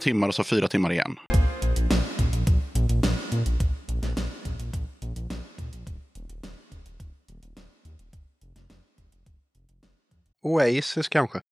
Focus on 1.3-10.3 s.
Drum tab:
HH |x-xxx-xxx-xxx-xx|x-xxx-xxx-xxx-xx|x-xxx-xxx-xxx-xx|x-xxx-xxx-xxx-xx|
SD |----o-------o---|---oo-------o---|----o-------o---|---oo-------o---|
BD |o-----o-o-------|o-----o-o-----o-|o-----o-o-------|o-----o-o-----o-|